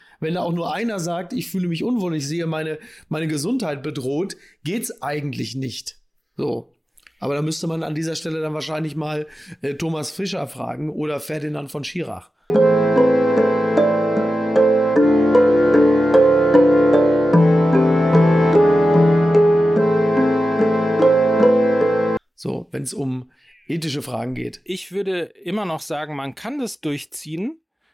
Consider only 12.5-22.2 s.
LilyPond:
<<
  \new Staff \with { instrumentName = "Kalimba" } { \time 6/8 \key a \minor \tempo 4. = 50 << { c''8 b'8 a'8 d''4 c''8 | a'8 b'8 a'8 c''8 b'8 a'8 | a'8 g'8 a'8 gis'4. | a'4 a'8 c''8 b'8 r8 | } \\ { a8 c'8 a8 e'8 a8 a'8 | d'8 f'8 d'8 a'8 d'8 d''8 | e8 c'8 e8 e'8 e8 gis'8 | a8 c'8 a8 e'8 a8 a'8 | } >> }
  \new Staff \with { instrumentName = "Harmonium" } { \clef bass \time 6/8 \key a \minor << { <a, e c'>2. | <d, a, f>2. | <c e a>4. <d gis>4. | <a, e c'>2. | } \\ { r2. | r2. | e,2. | r2. | } >> }
>>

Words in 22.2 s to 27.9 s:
So, wenn es um ethische Fragen geht. Ich würde immer noch sagen, man kann das durchziehen,